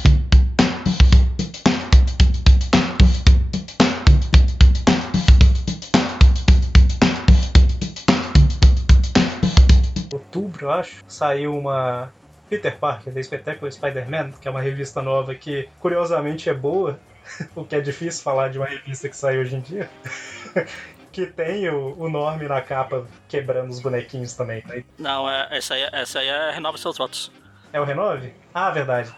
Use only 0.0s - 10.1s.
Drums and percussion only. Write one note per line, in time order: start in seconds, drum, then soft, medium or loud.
0.05 kick loud
0.05 closed hi-hat medium
0.05 muted conga soft
0.05 low conga medium
0.32 kick medium
0.32 closed hi-hat medium
0.32 muted conga soft
0.59 snare loud
0.59 clap medium
0.59 closed hi-hat medium
0.59 high conga medium
0.86 open hi-hat medium
0.86 high conga medium
1.00 kick medium
1.12 kick loud
1.12 closed hi-hat loud
1.12 muted conga medium
1.39 closed hi-hat medium
1.39 muted conga soft
1.54 closed hi-hat medium
1.66 snare loud
1.66 clap medium
1.66 high conga medium
1.81 closed hi-hat soft
1.93 kick loud
1.93 closed hi-hat medium
2.07 closed hi-hat medium
2.20 kick loud
2.20 closed hi-hat medium
2.20 muted conga medium
2.34 closed hi-hat soft
2.46 kick loud
2.46 closed hi-hat medium
2.61 closed hi-hat medium
2.73 snare loud
2.73 clap medium
2.73 high conga medium
3.00 kick loud
3.00 open hi-hat medium
3.00 high conga medium
3.14 closed hi-hat medium
3.27 kick loud
3.27 closed hi-hat medium
3.27 muted conga medium
3.53 closed hi-hat medium
3.53 muted conga soft
3.68 closed hi-hat medium
3.80 snare loud
3.80 clap medium
3.80 high conga medium
4.07 kick loud
4.07 closed hi-hat medium
4.07 low conga medium
4.22 closed hi-hat soft
4.33 kick loud
4.33 closed hi-hat medium
4.33 muted conga medium
4.48 closed hi-hat soft
4.61 kick loud
4.61 closed hi-hat medium
4.75 closed hi-hat medium
4.87 snare loud
4.87 clap medium
4.87 high conga medium
5.01 closed hi-hat soft
5.14 open hi-hat medium
5.14 high conga medium
5.28 kick loud
5.28 closed hi-hat medium
5.41 kick loud
5.41 closed hi-hat medium
5.41 muted conga medium
5.55 closed hi-hat soft
5.67 closed hi-hat medium
5.67 muted conga soft
5.82 closed hi-hat medium
5.94 snare loud
5.94 clap medium
5.94 high conga medium
6.09 closed hi-hat soft
6.21 kick medium
6.21 closed hi-hat medium
6.36 closed hi-hat soft
6.48 kick loud
6.48 closed hi-hat medium
6.48 muted conga medium
6.62 closed hi-hat soft
6.75 kick loud
6.75 closed hi-hat medium
6.75 muted conga soft
6.90 closed hi-hat medium
7.02 snare loud
7.02 clap medium
7.02 high conga medium
7.16 closed hi-hat soft
7.28 kick medium
7.28 open hi-hat medium
7.28 high conga medium
7.43 closed hi-hat medium
7.55 kick loud
7.55 closed hi-hat loud
7.55 muted conga medium
7.69 closed hi-hat soft
7.82 closed hi-hat medium
7.82 muted conga soft
7.96 closed hi-hat medium
8.08 snare loud
8.08 clap medium
8.08 high conga medium
8.23 closed hi-hat soft
8.35 kick loud
8.35 closed hi-hat medium
8.35 low conga medium
8.50 closed hi-hat soft
8.62 kick loud
8.62 closed hi-hat medium
8.62 muted conga medium
8.77 closed hi-hat soft
8.89 kick medium
8.89 closed hi-hat medium
8.89 muted conga soft
9.04 closed hi-hat medium
9.16 snare loud
9.16 clap medium
9.16 high conga medium
9.30 closed hi-hat soft
9.43 open hi-hat medium
9.43 high conga medium
9.57 kick loud
9.57 closed hi-hat medium
9.69 kick loud
9.69 closed hi-hat loud
9.69 muted conga medium
9.84 closed hi-hat soft
9.96 closed hi-hat medium
9.96 muted conga soft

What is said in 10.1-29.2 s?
outubro, eu acho, saiu uma Peter Parker, The Spectacular Spider-Man, que é uma revista nova que, curiosamente, é boa, o que é difícil falar de uma revista que sai hoje em dia. Que tem o, o Norm na capa quebrando os bonequinhos também. né? Não, é, essa, aí, essa aí é Renova Seus Votos. É o Renove? Ah, verdade.